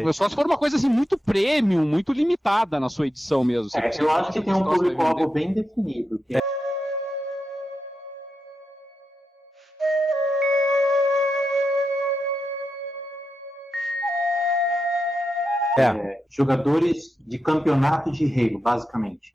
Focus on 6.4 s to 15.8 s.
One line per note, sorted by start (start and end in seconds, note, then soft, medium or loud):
6.40 7.73 C#5 medium
6.40 8.13 F7 medium
9.80 10.07 D#5 medium
10.08 10.14 D#5 medium
10.12 12.65 C#5 medium
10.42 13.44 C#7 medium
13.74 15.77 A#6 soft
14.03 14.11 G#5 medium
14.09 15.47 F5 medium
15.46 15.60 G#5 medium
15.60 15.75 G#5 medium
15.73 15.77 A#5 medium